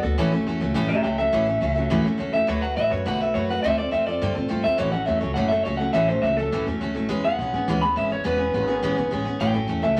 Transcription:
0.03 upright bass D2, steel-string acoustic guitar B3 F#4 A4
0.18 upright bass A1, steel-string acoustic guitar A2 E3 F#3 A3 C#4 A4
0.32 steel-string acoustic guitar F#3 A3 C#4 A4
0.47 upright bass E2, steel-string acoustic guitar F#3 A3 C#4 A4
0.60 upright bass C#2, steel-string acoustic guitar F#3 A3 C#4 A4
0.74 upright bass F#1, steel-string acoustic guitar A2 E3 F#3 A3 C#4 A4
0.88 steel-string acoustic guitar F#3 A3 C#4 A4, clean electric guitar G4 E5
1.03 upright bass C#2, steel-string acoustic guitar F#3 A3 C#4 A4, clean electric guitar E5 G5
1.18 steel-string acoustic guitar F#3 A3 C#4 A4, clean electric guitar E5
1.33 upright bass A1, steel-string acoustic guitar A2 E3 F#3 A3 C#4 A4
1.46 steel-string acoustic guitar F#3 A3 C#4 A4
1.61 upright bass C#2, steel-string acoustic guitar F#3 A3 C#4 A4
1.76 steel-string acoustic guitar F#3 A3 C#4 A4
1.90 upright bass D2, steel-string acoustic guitar A2 E3 F#3 A3 C#4 A4
2.04 upright bass E2, steel-string acoustic guitar F#3 A3 C#4 A4
2.17 upright bass D2, steel-string acoustic guitar F#3 A3 C#4 A4
2.33 upright bass E2, steel-string acoustic guitar F#3 A3 C#4 A4, clean electric guitar E5
2.47 upright bass D2, steel-string acoustic guitar D3 F#3 A3 F#4 B4, clean electric guitar C#5
2.61 steel-string acoustic guitar A3 F#4 B4, clean electric guitar F#5
2.77 upright bass A2, steel-string acoustic guitar F#3 A3 F#4 B4, clean electric guitar E5
2.91 upright bass F#2, steel-string acoustic guitar A3 F#4 B4, clean electric guitar C#5
3.06 upright bass B1, steel-string acoustic guitar D3 F#3 A3 F#4 B4, clean electric guitar F#5
3.20 steel-string acoustic guitar A3 F#4 B4, clean electric guitar E5
3.34 upright bass F#2, steel-string acoustic guitar F#3 A3 F#4 B4, clean electric guitar C#5
3.49 steel-string acoustic guitar A3 F#4 B4, clean electric guitar F#5
3.62 upright bass D2, steel-string acoustic guitar D3 A3 C4 F4 A4, clean electric guitar E5
3.77 steel-string acoustic guitar C4 F4 A4, clean electric guitar D5
3.91 upright bass F2, steel-string acoustic guitar A3 C4 F4 A4, clean electric guitar E5
4.07 steel-string acoustic guitar C4 F4 A4, clean electric guitar D5
4.21 upright bass G2, steel-string acoustic guitar D3 A3 C4 F4 A4
4.35 upright bass A2, steel-string acoustic guitar C4 F4 A4
4.48 upright bass G2, steel-string acoustic guitar A3 C4 F4 A4
4.64 upright bass D2, steel-string acoustic guitar C4 F4 A4, clean electric guitar E5
4.78 upright bass A1, steel-string acoustic guitar A2 E3 F#3 A3 C#4 A4, clean electric guitar C#5
4.91 steel-string acoustic guitar F#3 A3 C#4 A4, clean electric guitar F#5
5.06 upright bass E2, steel-string acoustic guitar F#3 A3 C#4 A4, clean electric guitar E5
5.19 upright bass C#2, steel-string acoustic guitar A3 C#4 A4, clean electric guitar C#5
5.23 steel-string acoustic guitar F#3
5.34 upright bass F#1, steel-string acoustic guitar A2 E3 F#3 A3 C#4 A4, clean electric guitar F#5
5.48 steel-string acoustic guitar A3 C#4 A4, clean electric guitar E5
5.53 steel-string acoustic guitar F#3
5.63 upright bass C#2, steel-string acoustic guitar F#3 A3 C#4, clean electric guitar C#5
5.67 steel-string acoustic guitar A4
5.77 steel-string acoustic guitar F#3 A3 C#4 A4, clean electric guitar F#5
5.93 upright bass A1, steel-string acoustic guitar A2 E3 F#3 A3 C#4 A4, clean electric guitar E5
6.08 steel-string acoustic guitar F#3 A3 C#4 A4, clean electric guitar C5
6.22 upright bass C#2, steel-string acoustic guitar F#3 A3 C#4 A4, clean electric guitar E5
6.37 steel-string acoustic guitar F#3 A3 C#4 A4, clean electric guitar A4
6.52 upright bass D2, steel-string acoustic guitar A2 E3 F#3 A3 C#4 A4
6.66 upright bass E2, steel-string acoustic guitar F#3 A3 C#4 A4
6.81 upright bass D2, steel-string acoustic guitar F#3 A3 C#4 A4
6.94 upright bass A1, steel-string acoustic guitar F#3 A3 C#4 A4
7.09 upright bass E1, steel-string acoustic guitar E3 G#3 B3 C#4 G#4
7.24 steel-string acoustic guitar B3 C#4 G#4, clean electric guitar F#5
7.39 upright bass B1, steel-string acoustic guitar G#3 B3 C#4 G#4
7.53 upright bass G#1, steel-string acoustic guitar B3 C#4 G#4
7.68 upright bass D2, steel-string acoustic guitar E3 G#3 B3 C#4 G#4
7.81 steel-string acoustic guitar B3 C#4 G#4, clean electric guitar B5
7.96 upright bass G#1, steel-string acoustic guitar G#3 B3 C#4 G#4, clean electric guitar E5
8.10 steel-string acoustic guitar B3 C#4 G#4, clean electric guitar C#5
8.24 upright bass E1, steel-string acoustic guitar E3 G#3 B3 C#4 G#4, clean electric guitar B4
8.38 steel-string acoustic guitar B3 C#4 G#4
8.53 upright bass G#1, steel-string acoustic guitar G#3 B3 C#4 G#4
8.68 steel-string acoustic guitar B3 C#4 G#4
8.82 upright bass A1, steel-string acoustic guitar E3 G#3 B3 C#4 G#4
8.96 upright bass B1, steel-string acoustic guitar B3 C#4 G#4
9.11 upright bass A1, steel-string acoustic guitar G#3 B3 C#4 G#4
9.25 upright bass G#1, steel-string acoustic guitar B3 C#4 G#4
9.40 upright bass A1, steel-string acoustic guitar A2 E3 F#3 A3 C#4 A4, clean electric guitar G5
9.54 steel-string acoustic guitar F#3 A3 C#4 A4
9.67 upright bass E2, steel-string acoustic guitar F#3 A3 C#4 A4
9.82 upright bass C#2, steel-string acoustic guitar F#3 A3 C#4 A4, clean electric guitar E5
9.97 steel-string acoustic guitar A2

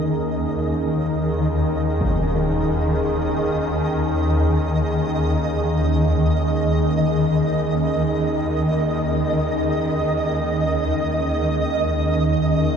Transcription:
Already playing: synth drone D#2 D#3, ambient pad C#4 D#4 G#4 A#4, synth texture D#5
2.01 impact

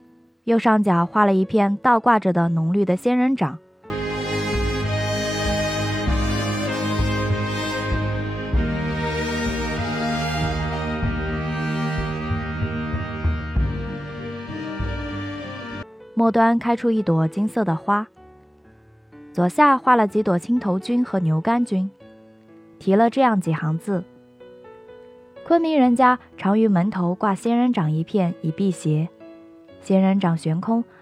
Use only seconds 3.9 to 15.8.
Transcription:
Already playing: double bass section G#1, tuba G#1, cello section G#2, trombone section D#3 G#3, violin section C4 G#4, pipe organ C4 D#4 G#4 C5, french horn section C4 D#4, flute G#4, trumpet section G#4
3.92 viola section C4 G#4
4.23 viola section G#3 D#4
4.53 viola section C4 G#4, taiko
4.83 viola section G#3 D#4, violin section G#4 D#5, flute D#5, trumpet section D#5, taiko low-mid
5.16 viola section C4 G#4
5.46 viola section G#3 D#4, taiko
5.77 viola section C4 G#4
6.07 viola section G#3 D#4, violin section F4 D5, flute D5, trumpet section D5, taiko
6.39 viola section C4 G#4
6.68 viola section G#3 D#4, violin section D#4 C5, flute C5, trumpet section C5
6.99 viola section C4 G#4, taiko
7.29 viola section G#3 D#4, violin section D#4 C5, flute C5, trumpet section C5, taiko low-mid
7.62 viola section C4 G#4
7.92 viola section G#3 D#4, taiko
8.24 viola section C4 G#4
8.53 tuba D#2, cello section D#2, double bass section D#2, trombone section D#3 A#3, viola section G3 D#4, french horn section A#3 D#4, pipe organ A#3 D#4 A#4 D#5, violin section D#4 A#4, flute A#4, trumpet section A#4, taiko
8.87 viola section A#3 G4
9.17 viola section G3 D#4
9.47 viola section A#3 G4, taiko
9.78 viola section A#3 D#4, violin section G#4 F5, trumpet section F5, flute F5, taiko low-mid
10.10 viola section A#3 G5
10.41 viola section A#3 D#4, taiko
10.72 viola section A#3 G4, violin section G4 D#5, trumpet section D#5, flute D#5
11.02 violin section A#3 G4, viola section D#4, trumpet section G4, flute G4, taiko
11.06 viola section G3
11.37 viola section A#3 G4
11.68 viola section G3 D#4
11.98 viola section A#3 G4, taiko
12.30 viola section G3 D#4, taiko low-mid
12.62 viola section A#3 G4, taiko low-mid
12.93 viola section G3 D#4, taiko low-mid
13.24 viola section A#3 G4, taiko low
13.55 double bass section G1, tuba G1, timpani G2, cello section G2, trombone section A#2, french horn section A#3, pipe organ A#3 G4 A#4, violin section A#4 D5, viola section A#4 D5, taiko
13.87 tuba G1, double bass section G1, cello section G2, viola section D4
14.17 tuba G1, double bass section G1, cello section G2, viola section G4
14.48 tuba G1, double bass section G1, cello section G2, viola section D3, trombone section G3, french horn section D#4, violin section D#5, taiko mid
14.78 tuba G1, double bass section G1, cello section G2, trombone section D3, french horn section D4, viola section A#4, violin section D5, taiko
15.11 double bass section G1, tuba G1, cello section G2, viola section D4
15.41 double bass section G1, tuba G1, cello section G2, trombone section C3, french horn section C4, viola section G4, violin section C5
15.60 trombone section A#2, french horn section A#3, violin section A#4
15.71 double bass section G1, tuba G1, cello section G2, viola section D4

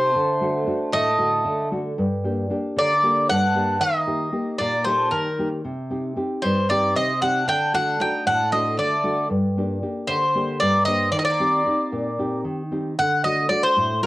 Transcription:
Already playing: nylon-string guitar C3 G4, bouzouki A3 C5
0.15 nylon-string guitar D3
0.41 nylon-string guitar A3 D4 F#4
0.66 nylon-string guitar A3 D4 F#4
0.92 nylon-string guitar A2, bouzouki A3 D#5
1.18 nylon-string guitar D3 A3 F#4
1.45 nylon-string guitar D3
1.71 nylon-string guitar A3 D4 F#4
1.98 nylon-string guitar G2
2.24 nylon-string guitar A#3 D4 G4
2.50 nylon-string guitar A#3 D4 G4
2.76 nylon-string guitar D3, bouzouki A#3 D5
3.03 nylon-string guitar A#3 D4 G4
3.29 nylon-string guitar G2, bouzouki D4 F#5
3.54 nylon-string guitar A#3 D4 G4
3.80 nylon-string guitar D#3, bouzouki A#3 D#5
4.07 nylon-string guitar A#3 D#4 G4
4.32 nylon-string guitar A#3 D#4 G4
4.58 nylon-string guitar A#2, bouzouki A#3 D5
4.84 bouzouki A3 C5, nylon-string guitar A#3 D#4 G4
5.11 nylon-string guitar D#3, bouzouki G3 A#4
5.38 nylon-string guitar A#3 D#4 G4
5.64 nylon-string guitar C3
5.90 nylon-string guitar C4 D#4 G4
6.16 nylon-string guitar C4 D#4 G4
6.42 nylon-string guitar G2, bouzouki G3 C5
6.69 bouzouki A#3 D5, nylon-string guitar C4 D#4 G4
6.96 nylon-string guitar C3, bouzouki C4 D#5
7.21 nylon-string guitar C4 D#4 G4, bouzouki D4 F#5
7.47 nylon-string guitar D3, bouzouki D4 G5
7.73 nylon-string guitar A3 D4 F#4, bouzouki D4 F#5
8.00 nylon-string guitar A3 D4 F#4, bouzouki D#4 G5
8.26 nylon-string guitar A2, bouzouki D4 F#5
8.52 nylon-string guitar A3 D4 F#4, bouzouki C4 D#5
8.77 nylon-string guitar D3, bouzouki A3 D5
9.03 nylon-string guitar A3 D4 F#4
9.30 nylon-string guitar G2
9.57 nylon-string guitar A#3 D4 G4
9.82 nylon-string guitar A#3 D4 G4
10.07 nylon-string guitar D3, bouzouki G3 C5
10.35 nylon-string guitar A#3 D4 G4
10.60 nylon-string guitar G2, bouzouki A#3 D5
10.85 nylon-string guitar A#3 D4 G4, bouzouki C4 D#5
11.12 nylon-string guitar D#3, bouzouki A#3 D5
11.19 bouzouki C4 D#5
11.25 bouzouki D5
11.30 bouzouki A#3
11.39 nylon-string guitar C4 D#4 G4
11.66 nylon-string guitar C4 D#4 G4
11.92 nylon-string guitar A#2
12.18 nylon-string guitar C4 D#4 G4
12.44 nylon-string guitar D#3
12.71 nylon-string guitar C4 D#4 G4
12.99 nylon-string guitar D3, bouzouki F#5
13.24 nylon-string guitar A3 D4 F#4, bouzouki D#5
13.49 nylon-string guitar A3 D4 F#4, bouzouki D5
13.63 bouzouki C5
13.76 nylon-string guitar A2
14.02 nylon-string guitar A3 D4 F#4, bouzouki A#4

